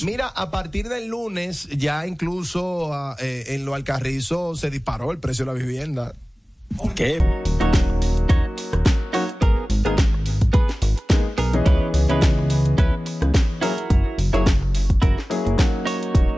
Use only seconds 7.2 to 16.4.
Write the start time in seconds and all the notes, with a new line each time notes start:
Already playing: D#1 F#3 A#3 C#4 D#4 F#4 C#5
7.45 D#1, open hi-hat
7.60 D#1 F#3 A#3 C#4 D#4 F#4 C#5, closed hi-hat
7.73 kick, snare, closed hi-hat
7.88 muted clean electric guitar stroke
8.02 open hi-hat
8.17 closed hi-hat
8.29 D#1 D#4 F#4 C#5, kick, closed hi-hat
8.57 muted clean electric guitar stroke, open hi-hat
8.73 D#1, muted clean electric guitar stroke, cross-stick, closed hi-hat
8.86 kick, snare, closed hi-hat
9.13 F#3 A#3 C#4 D#4 F#4 C#5, open hi-hat
9.29 closed hi-hat
9.41 G#1 B3 G#4 A#4, kick, closed hi-hat
9.70 G#1, open hi-hat
9.85 G#1 G#3 A#3 B3 D#4 G#4 A#4, closed hi-hat
9.98 kick, snare, closed hi-hat
10.13 muted clean electric guitar stroke
10.26 open hi-hat
10.41 kick, closed hi-hat
10.53 B3 G#4 B4, kick, closed hi-hat
10.69 snare, closed hi-hat
10.82 G#1, muted clean electric guitar stroke, open hi-hat
10.97 muted clean electric guitar stroke, closed hi-hat
11.10 G#3 A#3 B3 D#4 G#4, kick, snare, closed hi-hat
11.38 B1 B3 G#4 A#4, open hi-hat
11.53 E3 B3 C#4 G#4 D#5, closed hi-hat
11.66 C#2 C#4 E4 B4, kick, closed hi-hat
11.94 C#2, open hi-hat
12.09 C#2 E3 B3 C#4 E4 G#4 B4 D#5, closed hi-hat
12.22 kick, snare, closed hi-hat
12.38 muted clean electric guitar stroke
12.50 open hi-hat
12.65 closed hi-hat
12.78 C#2 C#4 E4 B4, kick, closed hi-hat
13.06 muted clean electric guitar stroke, open hi-hat
13.21 C#2, muted clean electric guitar stroke, cross-stick, closed hi-hat
13.34 kick, snare, closed hi-hat
13.61 F#3 A#3 C#4 E4 F#4 G#4 A#4, open hi-hat
13.78 closed hi-hat
13.90 F#1, kick, closed hi-hat
14.18 F#1, open hi-hat
14.33 F#1 F#3 A#3 C#4 E4 F#4 G#4 C#5, closed hi-hat
14.46 kick, snare, closed hi-hat
14.61 muted clean electric guitar stroke
14.75 open hi-hat
14.90 kick, closed hi-hat
15.02 F#1 E4 F#4 A#4, kick, closed hi-hat
15.18 snare
15.30 F#3 A#3 C#4 E4 G#4, muted clean electric guitar stroke, open hi-hat
15.45 F#1, muted clean electric guitar stroke, closed hi-hat
15.57 F#3 A#3 C#4 D#4 F#4, kick, snare, closed hi-hat
15.86 D#4 F#4 C#5, open hi-hat
16.03 closed hi-hat
16.15 D#1, kick, closed hi-hat